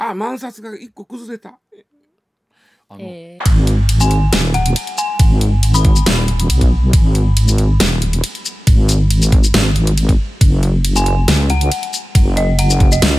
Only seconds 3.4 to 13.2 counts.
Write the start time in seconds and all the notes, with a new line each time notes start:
3.46 G#1, kick, closed hi-hat, ride
3.67 closed hi-hat
3.89 closed hi-hat, ride
4.00 G#5, shaker
4.11 closed hi-hat
4.33 D#1, snare, closed hi-hat, ride
4.54 F#5, closed hi-hat
4.66 closed hi-hat
4.76 closed hi-hat, ride
4.87 closed hi-hat
4.98 G#5, shaker
5.19 G#1, kick, closed hi-hat, ride
5.41 closed hi-hat
5.63 closed hi-hat, ride
5.74 B5, shaker
5.85 kick, closed hi-hat
5.96 shaker
6.06 D#1, snare, closed hi-hat, ride
6.28 closed hi-hat
6.40 closed hi-hat
6.50 B1, closed hi-hat, ride
6.61 kick, closed hi-hat
6.93 G#1, kick, closed hi-hat, ride
7.15 closed hi-hat
7.37 closed hi-hat, ride
7.48 shaker
7.58 closed hi-hat
7.80 D#1, snare, closed hi-hat, ride
8.02 closed hi-hat
8.13 closed hi-hat
8.24 closed hi-hat, ride
8.35 closed hi-hat
8.45 shaker
8.67 G#1, kick, closed hi-hat, ride
8.89 closed hi-hat, shaker
9.11 closed hi-hat, ride
9.22 shaker
9.32 kick, closed hi-hat
9.44 shaker
9.54 G#1, snare, closed hi-hat, ride
9.76 closed hi-hat
9.87 closed hi-hat
9.98 closed hi-hat, ride
10.09 kick, closed hi-hat
10.41 F#1, kick, closed hi-hat, ride
10.63 closed hi-hat
10.85 closed hi-hat, ride
10.96 G#5, shaker
11.06 closed hi-hat
11.28 C#2, snare, closed hi-hat, ride
11.50 F#5, closed hi-hat
11.61 closed hi-hat
11.72 closed hi-hat, ride
11.83 closed hi-hat
11.93 shaker
12.15 F#1, kick, closed hi-hat, ride
12.37 D#5, closed hi-hat
12.59 F#5, closed hi-hat, ride
12.70 shaker
12.80 kick, closed hi-hat
12.92 D#5, shaker
13.02 C#2, snare, closed hi-hat, ride